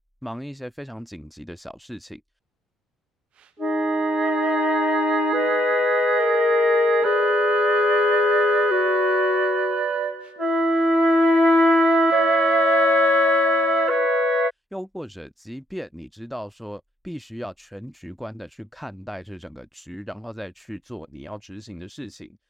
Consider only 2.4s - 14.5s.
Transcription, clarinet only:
3.59 D#4
5.34 B4
6.20 A#4
7.05 G#4
8.71 F#4
10.39 E4
12.12 C#5
13.88 B4

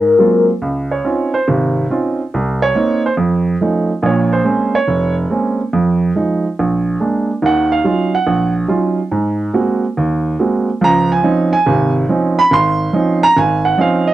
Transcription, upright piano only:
Already playing: G#2
0.19 F#3 G#3 A#3 C4 F4
0.62 C#2
0.91 C#5
1.05 C4 C#4 D#4 F4
1.34 C5
1.47 G#1 C3
1.90 C4 C#4 D#4 F4
2.34 C2
2.62 C#5
2.75 A#3 C4 D#4
3.06 C5
3.17 F2
3.61 F3 A3 C#4 D#4
4.02 A#1 A#2 C#5
4.33 C5
4.44 G#3 A#3 C4 C#4
4.75 C#5
4.88 F1
5.30 G#3 A#3 C4 C#4
5.73 F2
6.15 F3 G#3 D#4
6.59 A#1
7.00 G#3 A#3 D4
7.42 D#2 D#3 F#5
7.72 F5
7.84 F#3 C#4 D#4 F4
8.15 F#5
8.27 A#1
8.68 F#3 C#4 D#4 F4
9.11 G#2
9.53 G#3 A#3 C4 F#4
9.97 D#2
10.39 G#3 A#3 C4 F#4
10.81 C#2 F3 A#5
11.12 G#5
11.23 F3 C4 C#4 D#4
11.53 G#5
11.66 G#1 C3
12.09 F3 C4 C#4 D#4
12.39 B5
12.51 G#1 C6
12.93 F3 C4 C#4 D#4
13.23 A#5
13.37 G#1 G#5
13.65 F#5
13.78 F3 C4 C#4 D#4 F5
14.07 D#5

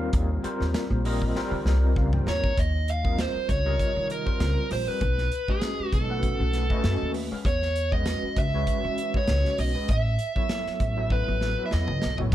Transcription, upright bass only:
0.13 D#2
0.44 muted upright bass stroke
0.60 D#2
0.90 A#1
1.35 muted upright bass stroke
1.51 D#3
1.65 C2
1.96 C#2
2.26 D#2
2.58 D#2
3.35 muted upright bass stroke
3.49 C#2
3.96 D#3
4.40 C#2
4.71 A#1
4.88 muted upright bass stroke
5.01 B1
5.79 muted upright bass stroke
5.93 B1
6.40 B1
6.84 F#2
7.02 D#2
7.31 muted upright bass stroke
7.45 E2
8.23 muted upright bass stroke
8.36 C#2
8.84 E3
9.28 C#2
9.58 B1
9.76 muted upright bass stroke
9.89 A1
10.67 muted upright bass stroke
10.80 A1
11.28 A1
11.73 E2
11.90 C#2
12.04 B1
12.20 A1

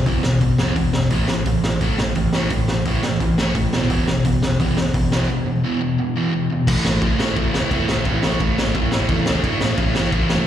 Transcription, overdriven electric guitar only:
0.06 E2 B2 E3
0.24 E2 B2
0.42 E2 B2
0.59 E2 B2 E3
0.76 E2 B2
0.93 E2 B2
1.12 A2 E3 A3
1.28 A2 E3
1.47 A2 E3
1.64 A2 E3
1.81 A2 E3 A3
1.99 A2 E3
2.16 A2 E3
2.35 A2 E3 A3
2.52 A2 E3
2.70 A2 E3
2.88 A2 E3 A3
3.04 A2 E3
3.22 A2 E3
3.40 A2 E3 A3
3.56 A2 E3
3.74 E2 B2 E3
3.91 E2 B2 E3
4.08 E2 B2
4.25 E2 B2
4.43 E2 B2
4.60 E2 B2 E3
4.77 E2 B2
4.94 E2 B2
5.12 E2 B2 E3
5.30 E2 B2
5.46 E2 B2
5.64 E2 B2 E3
5.81 E2 B2
5.99 E2 B2
6.17 E2 B2 E3
6.33 E2 B2
6.51 E2 B2
6.69 A2 E3 A3
6.85 A2 E3 A3
7.02 A2 E3 A3
7.20 A2 E3 A3
7.38 A2 E3 A3
7.55 A2 E3 A3
7.73 A2 E3 A3
7.91 A2 E3 A3
8.08 A2 E3 A3
8.24 A2 E3 A3
8.41 A2 E3 A3
8.58 A2 E3 A3
8.76 A2 E3 A3
8.92 A2 E3 A3
9.09 A2 E3 A3
9.27 D3 A3 D4
9.44 A2 E3 A3
9.62 A2 E3 A3
9.78 A2 E3 A3
9.95 A2 E3 A3
10.13 A2 E3 A3
10.31 A2 E3 A3

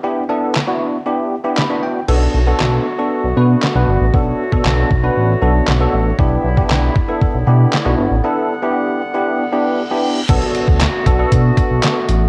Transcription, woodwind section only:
2.09 D3 A3 B3 F#4
4.14 C#5
6.19 D3 G3 B3 E4
8.24 F#5
10.29 D3 A3 B3 F#4

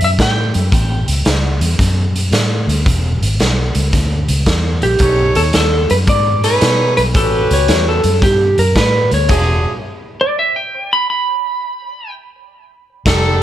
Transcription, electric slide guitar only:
0.04 E5
0.22 G5
4.83 G4
5.36 A4
5.55 A4
5.91 B4
6.09 D5
6.44 B4
6.97 B4
7.16 A4
7.54 C#5
7.89 A4
8.23 G4
8.59 A#4
8.77 B4
9.14 C#5
10.21 D5
10.39 E5
10.56 G5
10.93 B5
11.10 B5

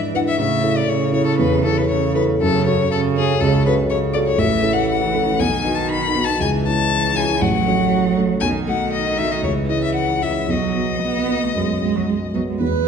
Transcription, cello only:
Already playing: E3
0.38 C#3
0.89 C#3
1.90 C#3
2.42 C#3
2.92 C#3
3.41 C#3
3.92 C#3
4.40 E3
5.39 D#3
6.40 E3
7.41 F#3
8.43 D#3
9.44 E3
10.48 F#3
11.03 B3
11.43 A3
11.56 G#3
11.83 G#3
11.95 F#3
12.08 G#3
12.35 F#3
12.49 G#3
12.61 B4

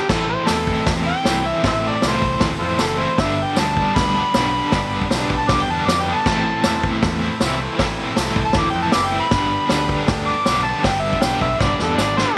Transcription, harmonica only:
0.09 A4
0.29 C5
0.47 A4
1.07 G5
1.47 E5
1.66 A4 C5 E5
1.88 D5
2.08 F4 A4 C5
2.60 F4 A4 C5
2.82 A4
2.99 C5
3.20 E5
3.43 G5
3.59 A5
3.96 B5
5.36 A5
5.49 D6
5.63 G5
5.71 A5
5.87 D6
6.01 G5
6.14 A5
8.45 A5
8.59 D6
8.70 G5
8.82 A5
8.93 D6
9.07 G5
9.20 B5
10.26 D6
10.64 A5
10.84 G5
11.01 E5
11.22 G5
11.41 E5
11.60 D5
11.83 A4
11.97 D5
12.17 C5

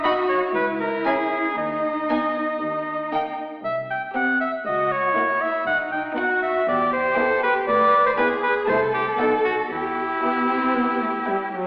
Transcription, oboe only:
0.03 D#5
0.29 C#5
0.55 B4
0.80 A#4
1.05 G#4
1.58 D#5
3.64 E5
3.90 G5
4.15 F#5
4.40 E5
4.66 D#5
4.91 C#5
5.41 E5
5.67 F#5
5.92 G5
6.17 F#5
6.42 E5
6.68 D5
6.93 C5
7.43 B4
7.68 D5
8.06 C5
8.17 B4
8.43 B4
8.69 C5
8.94 G4
9.19 A4
9.44 F#4
9.72 E4

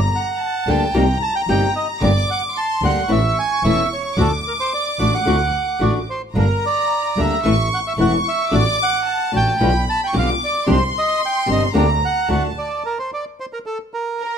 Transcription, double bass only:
0.67 D2
0.93 C2
1.48 G1
2.02 G1
2.82 D2
3.09 A1
3.63 E1
4.17 D2
4.99 A1
5.26 D2
5.81 A1
6.35 G1
7.17 D2
7.43 A1
7.98 E1
8.53 A1
9.34 A1
9.60 B1
10.14 B1
10.68 C2
11.49 G1
11.75 D2
12.29 D2

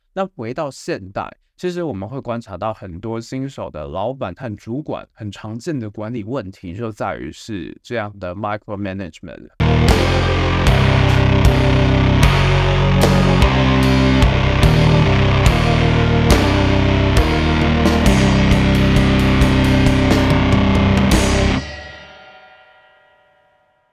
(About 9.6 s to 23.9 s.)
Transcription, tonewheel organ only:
Already playing: D#3 A#3 F4
9.88 F3 C4 G4
10.65 C3 G3 D4
12.23 F#3 C#4 G#4
13.43 C3 G3 D4
15.47 D#3 A#3 F4
16.32 C3 G3 D4
17.18 D#3 A#3 F4
18.06 C3 G3 D4
21.13 C3 G3 D4

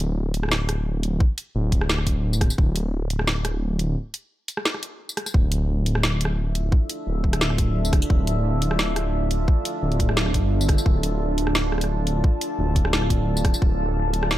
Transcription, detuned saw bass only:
Already playing: D1
1.55 D1
2.07 D1
2.58 D1
5.34 D1
7.07 D1
7.58 D1
8.10 D1
9.82 D1
10.34 G1
10.86 D1
12.59 D1
13.10 D1
13.62 D1

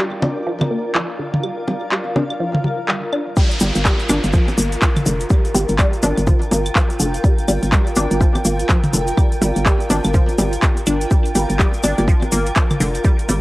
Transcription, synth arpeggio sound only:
0.22 D4
0.46 F3
0.71 A#3
0.95 F3
1.19 D3
1.43 G3
1.68 G3
1.92 G3
2.16 D4
2.40 F3
2.64 G3
2.88 G3
3.13 D4
3.37 G3
3.61 G3
3.85 G3
4.09 D4
4.34 F3
4.58 A#3
4.82 F3
5.06 D3
5.30 G3
5.55 G3
5.79 G3
6.03 D4
6.27 F3
6.51 A#3
6.75 F3
7.00 D3
7.24 G3
7.48 G3
7.72 G3
7.96 D4
8.21 F3
8.45 A#3
8.69 F3
8.93 D3
9.18 G3
9.42 G3
9.66 G3
9.90 D4
10.14 F3
10.38 G3
10.63 G3
10.87 D4
11.11 G3
11.35 G3
11.59 G3
11.84 D4
12.08 F3
12.32 A#3
12.56 F3
12.80 D3
13.05 G3
13.29 G3

